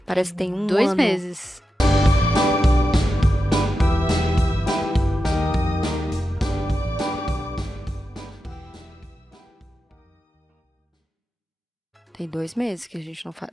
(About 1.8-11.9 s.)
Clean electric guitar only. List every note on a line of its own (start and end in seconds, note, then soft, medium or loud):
2.36 2.45 B3 medium
2.36 2.46 D4 medium
2.36 2.46 G4 medium
2.36 2.46 B4 medium
3.52 3.61 B3 medium
3.52 3.61 D4 medium
3.52 3.62 G4 medium
3.52 3.62 B4 medium
4.68 4.78 B3 medium
4.68 4.78 E4 medium
4.68 4.78 G4 loud
4.68 4.78 B4 medium
5.84 5.94 A#3 medium
5.84 5.94 D#4 medium
5.84 5.94 G4 medium
5.84 5.94 A#4 medium
7.00 7.10 B3 medium
7.00 7.10 D4 medium
7.00 7.10 G4 medium
7.00 7.10 B4 medium
8.17 8.26 B3 medium
8.17 8.26 D4 medium
8.17 8.27 G4 loud
8.17 8.27 B4 loud
9.32 9.42 B3 medium
9.32 9.42 E4 medium
9.32 9.43 G4 medium
9.32 9.43 B4 medium
10.49 10.59 A#3 medium
10.49 10.59 D#4 medium
10.49 10.59 G4 medium
10.49 10.60 A#4 medium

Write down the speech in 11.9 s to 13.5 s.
Tem dois meses que a gente não faz.